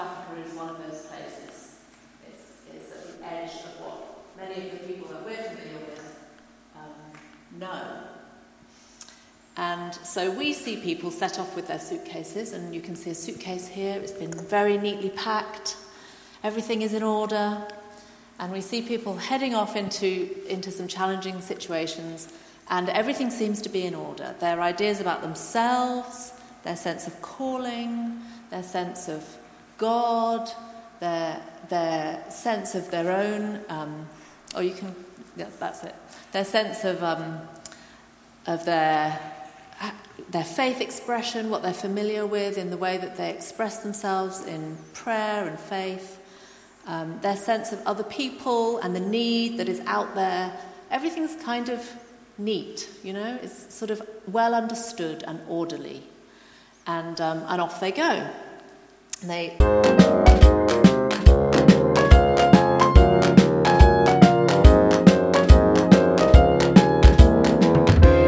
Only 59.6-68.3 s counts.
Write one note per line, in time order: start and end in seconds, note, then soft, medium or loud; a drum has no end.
59.60 59.94 G#2 loud
59.60 62.91 G#3 medium
59.60 61.25 D#4 medium
59.60 61.25 F#4 medium
59.60 59.82 C5 medium
59.60 62.92 C5 medium
59.83 61.22 F#3 medium
59.83 61.23 A#3 soft
59.83 61.23 C4 medium
59.83 60.00 C5 medium
59.83 clap medium
59.83 closed hi-hat soft
59.98 60.36 F#2 medium
59.98 60.27 D#5 medium
59.98 snare loud
59.98 closed hi-hat medium
60.26 60.31 F#5 loud
60.26 kick medium
60.26 clap medium
60.26 closed hi-hat medium
60.35 snare soft
60.41 60.66 G#2 medium
60.41 60.81 D#5 medium
60.41 kick loud
60.41 closed hi-hat loud
60.70 60.82 A#2 medium
60.70 clap medium
60.70 closed hi-hat medium
60.84 61.08 C3 medium
60.84 snare loud
60.84 closed hi-hat medium
61.12 clap medium
61.12 closed hi-hat medium
61.20 snare soft
61.26 61.63 C#2 medium
61.26 64.61 C#3 medium
61.26 64.61 F4 medium
61.26 kick loud
61.26 closed hi-hat medium
61.54 62.92 D#3 medium
61.54 62.92 F3 medium
61.54 62.92 C4 medium
61.54 clap medium
61.54 closed hi-hat soft
61.68 62.05 D#2 medium
61.68 snare loud
61.68 closed hi-hat medium
61.96 62.12 C#5 medium
61.96 clap medium
61.96 closed hi-hat medium
62.04 snare soft
62.11 62.48 C#2 loud
62.11 62.37 F5 loud
62.11 kick loud
62.11 closed hi-hat loud
62.38 62.54 F5 loud
62.38 clap medium
62.38 closed hi-hat medium
62.53 62.90 F2 medium
62.53 62.82 G#5 medium
62.53 snare loud
62.53 closed hi-hat medium
62.81 62.96 C6 loud
62.81 clap medium
62.81 closed hi-hat medium
62.94 63.32 F#2 loud
62.94 66.29 F3 medium
62.94 63.62 F3 medium
62.94 63.62 G#3 medium
62.94 63.63 A#3 medium
62.94 64.62 A#4 medium
62.94 63.36 F5 loud
62.94 kick loud
62.94 closed hi-hat medium
63.23 clap medium
63.23 closed hi-hat soft
63.37 63.62 D#2 loud
63.37 snare loud
63.37 closed hi-hat medium
63.65 63.78 F2 medium
63.65 63.78 G#5 loud
63.65 clap medium
63.65 closed hi-hat medium
63.73 snare soft
63.79 64.17 F#2 medium
63.79 64.05 F3 soft
63.79 64.05 G#3 soft
63.79 64.05 A#3 medium
63.79 64.06 G#5 loud
63.79 kick loud
63.79 closed hi-hat loud
64.07 64.23 F#5 medium
64.07 clap medium
64.07 closed hi-hat medium
64.22 64.52 A#2 medium
64.22 64.61 F5 medium
64.22 snare loud
64.22 closed hi-hat medium
64.50 64.63 G2 medium
64.50 clap medium
64.50 closed hi-hat medium
64.63 65.01 G#2 loud
64.63 64.96 F#3 medium
64.63 64.96 A#3 soft
64.63 67.15 C4 medium
64.63 64.96 C4 medium
64.63 66.31 D#4 medium
64.63 67.98 G#4 medium
64.63 65.08 D#5 loud
64.63 kick loud
64.63 closed hi-hat medium
64.92 clap medium
64.92 closed hi-hat medium
65.07 65.43 F#2 medium
65.07 65.35 C5 medium
65.07 snare loud
65.07 closed hi-hat medium
65.35 65.40 C#5 medium
65.35 clap medium
65.35 closed hi-hat medium
65.42 snare soft
65.48 65.86 G#2 loud
65.48 65.74 F#3 soft
65.48 65.74 A#3 soft
65.48 65.74 C4 medium
65.48 65.93 D#5 medium
65.48 kick loud
65.48 closed hi-hat loud
65.77 clap medium
65.77 closed hi-hat medium
65.92 66.15 F#2 loud
65.92 66.18 C5 medium
65.92 snare loud
65.92 closed hi-hat medium
66.19 66.32 C2 medium
66.19 66.35 D#5 medium
66.19 clap medium
66.19 closed hi-hat medium
66.27 snare soft
66.33 66.70 C#2 loud
66.33 67.17 C#3 medium
66.33 67.17 F3 medium
66.33 67.14 F3 medium
66.33 67.14 C4 medium
66.33 67.15 D#4 medium
66.33 66.74 F5 medium
66.33 kick loud
66.33 closed hi-hat medium
66.61 clap loud
66.61 closed hi-hat soft
66.76 67.12 D#2 medium
66.76 67.84 G#5 medium
66.76 snare loud
66.76 closed hi-hat medium
67.04 kick medium
67.04 clap medium
67.04 closed hi-hat medium
67.12 snare soft
67.18 67.63 C2 loud
67.18 68.02 E3 medium
67.18 67.99 G#3 medium
67.18 67.99 A#3 medium
67.18 68.02 A#3 medium
67.18 68.02 C4 medium
67.18 67.99 E4 medium
67.18 kick loud
67.18 closed hi-hat loud
67.45 clap medium
67.45 closed hi-hat medium
67.61 67.89 E2 loud
67.61 snare medium
67.75 high tom medium
67.88 clap medium
67.88 mid tom medium
67.96 floor tom medium
68.02 68.27 C#2 medium
68.02 68.27 C#3 medium
68.02 68.27 D#3 medium
68.02 68.27 C4 medium
68.02 68.27 C#4 medium
68.02 68.27 D#4 medium
68.02 68.27 F4 medium
68.02 68.27 C5 loud
68.02 68.27 C5 medium
68.02 kick loud
68.02 crash medium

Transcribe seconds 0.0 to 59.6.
Africa is one of those places. It's, it's at the edge of what many of the people that we're familiar with um, know. And so we see people set off with their suitcases, and you can see a suitcase here. It's been very neatly packed. Everything is in order. And we see people heading off into, into some challenging situations, and everything seems to be in order. Their ideas about themselves, their sense of calling, their sense of God, their, their sense of their own, um, or oh, you can, yeah, that's it, their sense of, um, of their their faith expression, what they're familiar with in the way that they express themselves in prayer and faith, um, their sense of other people and the need that is out there. Everything's kind of neat, you know, it's sort of well understood and orderly. And, um, and off they go. They,